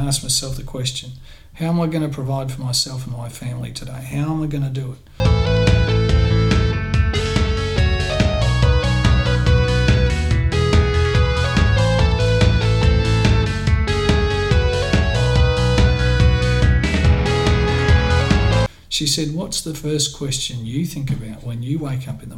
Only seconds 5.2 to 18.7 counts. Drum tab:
HH |x---x---x---x---|x-o-x-o-x-o-x-o-|x-o-x-o-x-o-x-o-|x-o-x-o-x-o-x-o-|
SD |----o-------o---|----o-------o---|----o-------o---|----o-------o---|
BD |o---o---o---o---|o---o---o---o---|o---o---o---o---|o---o---o---o---|

HH |x-o-x-o-x-o-x-o-|x-o-x-o-x-o-x-o-|x-o-x-o-x-o-x-o-|x-o-x-o-x-o-x-o-|
SD |----o-------o---|----o-------o---|----o-------o-oo|----o-------o---|
BD |o---o---o---o---|o---o---o---o---|o---o---o---o---|o---o---o---o---|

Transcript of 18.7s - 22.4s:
She said, What's the first question you think about when you wake up in the